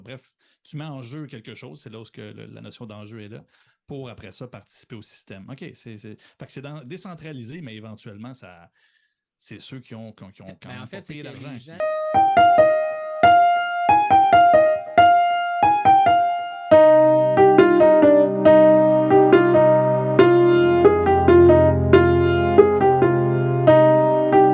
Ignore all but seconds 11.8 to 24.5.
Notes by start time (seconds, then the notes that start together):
Already playing: D#5
12.14 G5
12.37 F5
12.58 D#5
13.23 F5
13.89 G#5
14.11 G5
14.33 F5
14.54 D#5
14.98 F5
15.63 G#5
15.85 G5
16.06 F5
16.71 C3 G3 D#4
17.37 G4
17.58 F4
17.80 D#4
18.02 D4
18.45 D#4
19.10 G4
19.33 F4
19.54 D#4
20.19 F2 G#3 F4
20.85 G#4
21.06 G4
21.28 F4
21.49 D#4
21.93 F4
22.58 G#4
22.81 G4
23.02 F4
23.67 G3 D#4
24.33 G4